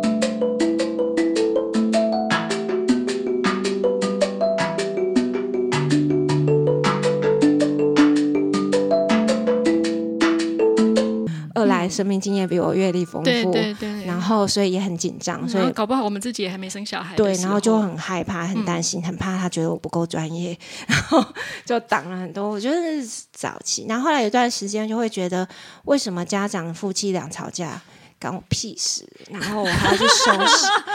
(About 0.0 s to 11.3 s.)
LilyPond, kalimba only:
<<
  \new Staff \with { instrumentName = "Kalimba" } { \time 12/8 \key g \major \tempo 4. = 106 <d'' e''>8 c''8 b'4 c''8 b'4 a'8 c''4 e''8 fis''8~ | fis''8 g'8 fis'4 g'8 fis'4 g'8 b'4 d''8 e''8~ | e''8 g'8 fis'4 g'8 fis'4 d'8 fis'4 a'8 b'8~ | b'8 b'8 a'4 d''8 a'4. g'4 b'8 e''8~ |
e''8 c''8 b'4. r4. a'4 c''4 | }
  \new Staff \with { instrumentName = "Kalimba" } { \time 12/8 \key g \major a4 r8 e'4 r8 e'4 r8 a4 r8 | e4 r8 b4 r8 g4 r8 g4 r8 | e4 r8 b4 r8 d4 r8 d4 r8 | g4 r8 d'4 r8 d'4 r8 g4 r8 |
a4 r8 e'4 r8 e'4 r8 a4 r8 | }
>>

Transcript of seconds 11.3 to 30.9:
二来生命经验比我阅历丰富，对对然后所以也很紧张，所以搞不好我们自己也还没生小孩，对，然后就很害怕、很担心、很怕他觉得我不够专业， 然后就挡了很多。我觉得是早期，然后后来有段时间就会觉得，为什么家长夫妻俩吵架？干我屁事！然后我还要去收拾。